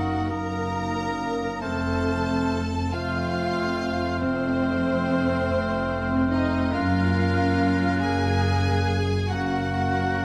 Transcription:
0.00 0.15 F#1 soft
0.00 0.15 F#2 soft
0.00 0.28 A#3 soft
0.00 0.28 D#4 soft
0.00 0.27 F#4 soft
0.00 0.31 F#4 soft
0.00 0.28 A#4 soft
0.00 0.30 F#5 medium
0.00 0.29 D#6 soft
0.29 1.47 F#1 soft
0.29 1.47 F#2 soft
0.29 1.59 A#3 soft
0.29 1.60 A#3 soft
0.29 1.60 D#4 soft
0.29 0.96 D#4 soft
0.29 1.62 A#4 medium
0.29 1.60 A#4 medium
0.29 1.60 A#4 soft
0.29 1.61 A#5 medium
0.29 1.59 D#6 soft
0.96 1.62 C#4 soft
1.61 2.77 F1 medium
1.61 2.77 F2 medium
1.61 2.62 A3 soft
1.61 2.93 A3 soft
1.61 2.90 C4 soft
1.61 2.63 C4 soft
1.61 2.89 A4 medium
1.61 2.90 A4 medium
1.61 2.63 C5 soft
1.61 2.89 A5 medium
1.61 2.63 F6 soft
2.91 4.06 F1 medium
2.91 4.05 F2 medium
2.91 4.17 A3 medium
2.91 4.05 A3 soft
2.91 4.17 C4 medium
2.91 4.05 C4 medium
2.91 4.20 F4 medium
2.91 4.18 F4 medium
2.91 4.17 C5 medium
2.91 4.20 F5 medium
2.91 4.17 F6 medium
4.19 5.33 F1 medium
4.19 5.32 F2 medium
4.19 6.70 A3 medium
4.19 6.31 C4 medium
4.19 6.27 C4 medium
4.19 6.75 C4 medium
4.19 6.70 C4 medium
4.19 6.31 C5 medium
4.19 6.74 C5 medium
4.19 6.70 F6 medium
5.47 6.59 F1 medium
5.47 6.58 F2 medium
6.31 6.73 D#4 medium
6.31 6.72 D#4 medium
6.31 6.72 D#5 medium
6.71 7.85 F#1 medium
6.71 7.85 F#2 medium
6.71 8.98 A#3 medium
6.71 9.28 A#3 medium
6.71 9.02 C#4 medium
6.71 9.28 C#4 medium
6.71 7.97 F4 medium
6.71 8.00 F4 medium
6.71 9.01 A#4 medium
6.71 7.99 F5 medium
6.71 8.98 F#6 medium
7.98 9.13 F#1 medium
7.98 9.14 F#2 medium
7.98 9.26 G#4 medium
7.98 9.29 G#4 medium
7.98 9.26 G#5 medium
9.28 10.24 F#1 medium
9.28 10.24 F#2 medium
9.28 10.24 A#3 medium
9.28 10.24 A#3 soft
9.28 10.24 C#4 medium
9.28 10.24 F#4 medium
9.28 10.24 A#4 medium
9.28 10.24 F#5 medium
9.28 10.24 F#6 medium

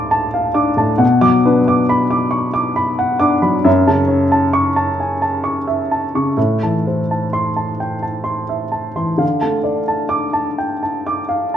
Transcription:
0.00 0.96 D2 medium
0.00 0.77 A2 soft
0.00 0.55 D4 soft
0.00 1.04 A4 soft
0.00 0.34 F5 medium
0.00 0.11 A5 medium
0.00 1.04 C6 soft
0.00 0.54 D6 medium
0.11 0.47 A5 medium
0.34 0.70 F5 medium
0.54 0.92 D4 medium
0.54 0.91 D6 medium
0.77 1.00 A2 soft
0.77 1.01 A5 soft
0.98 3.60 B2 medium
0.98 1.36 F#5 medium
1.21 1.58 F#3 soft
1.21 1.58 D6 medium
1.45 1.81 D4 medium
1.45 1.81 B4 medium
1.68 2.04 D6 medium
1.89 2.25 B5 medium
2.11 2.47 D6 medium
2.31 2.55 C#6 soft
2.54 2.90 D6 medium
2.76 3.12 B5 medium
2.99 3.34 F#5 medium
3.20 3.56 D4 medium
3.20 3.56 D6 medium
3.42 3.65 F#3 soft
3.42 3.65 B5 medium
3.65 6.32 F#2 medium
3.65 4.01 E5 medium
3.87 4.24 C#3 soft
3.87 4.24 A5 medium
4.08 4.45 C#5 medium
4.32 4.68 A5 medium
4.53 4.89 C#6 medium
4.76 5.12 A5 medium
5.00 5.22 G#5 soft
5.22 5.58 A5 medium
5.44 5.80 C#6 soft
5.67 6.04 E5 soft
5.91 6.28 A5 soft
6.15 6.38 C#3 soft
6.15 6.38 C#6 soft
6.37 9.19 A2 medium
6.37 6.75 E5 soft
6.63 7.00 E3 soft
6.63 7.00 A5 soft
6.87 7.24 C5 soft
7.11 7.48 A5 soft
7.33 7.71 C6 medium
7.56 7.94 A5 soft
7.80 8.04 G5 soft
8.02 8.41 A5 soft
8.24 8.64 C6 soft
8.49 8.89 E5 soft
8.72 9.11 A5 soft
8.96 9.20 E3 soft
8.96 9.21 C6 soft
9.18 11.57 D3 medium
9.18 9.57 F5 soft
9.41 9.80 A3 soft
9.41 9.79 A5 soft
9.64 10.02 D5 soft
9.88 10.26 A5 soft
10.09 10.48 D6 medium
10.33 10.72 A5 soft
10.58 10.82 G5 soft
10.83 11.20 A5 soft
11.07 11.44 D6 medium
11.29 11.57 F5 soft

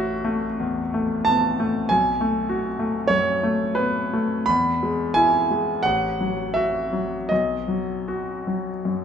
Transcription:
0.00 1.83 A1 medium
0.00 0.13 A3 soft
0.00 0.46 F#4 soft
0.00 1.26 E5 medium
0.24 0.80 A3 soft
0.60 1.14 E2 soft
0.94 1.47 A3 soft
1.25 1.59 B3 soft
1.25 1.88 A5 medium
1.60 1.90 A3 soft
1.89 4.44 B1 medium
1.89 3.08 G#5 medium
2.21 2.67 A3 soft
2.49 2.97 F#4 soft
2.79 3.28 A3 soft
3.07 3.62 F#2 soft
3.07 3.75 C#5 medium
3.43 3.99 A3 soft
3.75 4.12 B3 soft
3.75 4.47 B4 medium
4.13 4.48 A3 soft
4.46 5.82 E2 medium
4.46 5.15 B5 medium
4.83 5.37 G#3 soft
5.14 5.71 E4 soft
5.14 5.84 G#5 medium
5.51 5.85 G#3 soft
5.83 7.26 A1 soft
5.83 6.55 F#5 medium
6.21 6.78 F#3 soft
6.54 7.15 F#4 soft
6.54 7.29 E5 medium
6.93 7.30 F#3 soft
7.29 9.05 B1 soft
7.29 8.85 D#5 medium
7.68 8.31 F#3 soft
8.08 8.70 F#4 soft
8.47 9.05 F#3 soft
8.85 9.05 F#2 soft

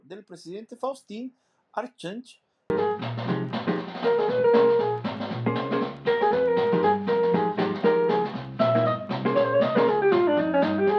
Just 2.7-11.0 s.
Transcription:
2.74 2.98 G#2 medium
2.74 2.92 G#4 medium
2.74 brush sweep soft
2.74 snare soft
2.99 3.25 A#2 medium
2.99 snare medium
2.99 hi-hat pedal medium
3.17 snare soft
3.25 3.50 C3 medium
3.25 3.41 F3 medium
3.25 3.42 G#3 medium
3.25 brush sweep soft
3.25 snare soft
3.30 3.42 D#4 medium
3.30 3.42 G4 medium
3.51 3.65 G#2 medium
3.51 snare medium
3.51 hi-hat pedal medium
3.67 3.76 F3 medium
3.67 3.77 G#3 medium
3.67 3.77 D#4 medium
3.67 3.77 G4 medium
3.67 muted upright bass stroke soft
3.67 snare soft
3.76 4.01 F2 medium
3.76 brush sweep soft
3.76 snare soft
3.87 snare soft
3.94 snare soft
4.02 4.27 D#2 medium
4.02 4.20 A#4 medium
4.02 snare medium
4.02 hi-hat pedal medium
4.18 4.30 G#4 medium
4.18 snare soft
4.28 4.37 A#1 medium
4.28 4.43 B4 medium
4.28 brush sweep soft
4.28 snare soft
4.37 4.44 G#1 medium
4.44 4.53 F1 medium
4.44 4.81 A#4 loud
4.53 4.78 C2 medium
4.53 4.67 A#3 medium
4.53 4.68 C#4 medium
4.53 4.68 G#4 medium
4.53 4.68 C5 medium
4.53 snare medium
4.53 hi-hat pedal medium
4.68 snare soft
4.78 5.04 A#1 medium
4.78 4.95 G#4 medium
4.78 brush sweep medium
4.78 snare soft
5.04 5.29 G#1 loud
5.04 snare medium
5.04 hi-hat pedal medium
5.20 snare soft
5.30 5.54 A#1 medium
5.30 brush sweep medium
5.30 snare soft
5.46 5.70 A#3 medium
5.46 5.70 C#4 medium
5.46 5.70 G#4 medium
5.46 5.70 C5 medium
5.54 5.80 C2 medium
5.54 snare medium
5.54 hi-hat pedal medium
5.71 5.81 A#3 medium
5.71 5.81 C#4 medium
5.71 5.81 G#4 medium
5.71 5.81 C5 medium
5.71 snare soft
5.80 6.04 C#2 medium
5.80 brush sweep soft
5.80 snare soft
6.05 6.30 D#2 medium
6.05 6.21 A#4 medium
6.05 snare medium
6.05 hi-hat pedal medium
6.21 6.34 G#4 medium
6.21 snare soft
6.31 6.56 F2 medium
6.31 6.49 B4 medium
6.31 brush sweep soft
6.31 snare soft
6.48 6.83 A#4 loud
6.56 6.80 G#2 medium
6.56 snare medium
6.56 hi-hat pedal medium
6.72 6.82 F3 medium
6.72 6.82 G#3 medium
6.72 6.82 D#4 medium
6.72 6.82 G4 medium
6.72 snare soft
6.81 7.06 G2 medium
6.81 6.92 G#4 medium
6.81 brush sweep soft
6.81 snare soft
7.07 7.31 F2 medium
7.07 7.36 A#4 medium
7.07 snare medium
7.07 hi-hat pedal medium
7.23 snare soft
7.32 7.56 G#2 medium
7.32 7.47 F3 medium
7.32 7.47 G#3 medium
7.32 7.47 D#4 medium
7.32 7.47 G4 medium
7.32 7.49 G#4 medium
7.32 brush sweep soft
7.32 snare soft
7.57 7.67 G2 medium
7.57 7.72 F3 medium
7.57 7.72 G#3 medium
7.57 7.72 D#4 medium
7.57 7.72 G4 medium
7.57 snare medium
7.57 hi-hat pedal medium
7.66 7.73 F2 medium
7.73 7.82 D#2 medium
7.73 snare soft
7.83 8.08 D#2 medium
7.83 8.21 F3 medium
7.83 8.21 G#3 medium
7.83 8.21 D#4 medium
7.83 8.22 G4 medium
7.83 8.10 A#4 loud
7.83 brush sweep soft
7.83 snare soft
8.08 8.33 C#2 medium
8.08 8.24 G#4 medium
8.08 snare medium
8.08 hi-hat pedal medium
8.24 snare soft
8.34 8.58 C2 medium
8.34 brush sweep soft
8.34 snare soft
8.59 8.83 A#1 loud
8.59 8.83 E5 medium
8.59 snare medium
8.59 hi-hat pedal medium
8.75 8.84 A#3 medium
8.75 8.84 D#4 medium
8.75 8.85 E4 medium
8.75 snare soft
8.83 9.09 G1 medium
8.83 8.95 D#5 loud
8.83 brush sweep soft
8.83 snare soft
9.09 9.34 C2 loud
9.09 snare medium
9.09 hi-hat pedal medium
9.25 9.59 A#3 medium
9.25 9.59 C#4 medium
9.25 9.59 G#4 medium
9.25 9.59 C5 medium
9.25 snare soft
9.35 9.59 A#1 medium
9.35 9.45 C#5 medium
9.35 brush sweep soft
9.35 snare soft
9.44 9.55 C5 medium
9.54 9.64 C#5 loud
9.59 9.85 C2 medium
9.59 9.78 D#5 loud
9.59 snare medium
9.59 hi-hat pedal medium
9.76 9.85 A#3 medium
9.76 9.86 C#4 medium
9.76 9.86 G#4 medium
9.76 9.90 A#4 loud
9.76 9.86 C5 medium
9.76 snare medium
9.86 10.11 C#2 medium
9.86 10.01 G#4 medium
9.86 brush sweep medium
9.86 snare soft
10.02 10.13 G4 loud
10.11 10.36 G#2 loud
10.11 10.29 F4 medium
10.11 snare medium
10.11 hi-hat pedal medium
10.27 10.40 D4 medium
10.37 10.61 F2 loud
10.37 10.53 D#4 medium
10.37 brush sweep soft
10.37 snare soft
10.54 10.65 C#4 medium
10.62 10.86 G2 medium
10.62 10.80 D#4 medium
10.62 snare medium
10.62 hi-hat pedal medium
10.78 10.91 G4 medium
10.86 10.98 D#2 medium
10.86 10.98 G#4 loud
10.86 brush sweep medium
10.86 snare soft

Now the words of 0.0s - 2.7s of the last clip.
del presidente Faustín Archange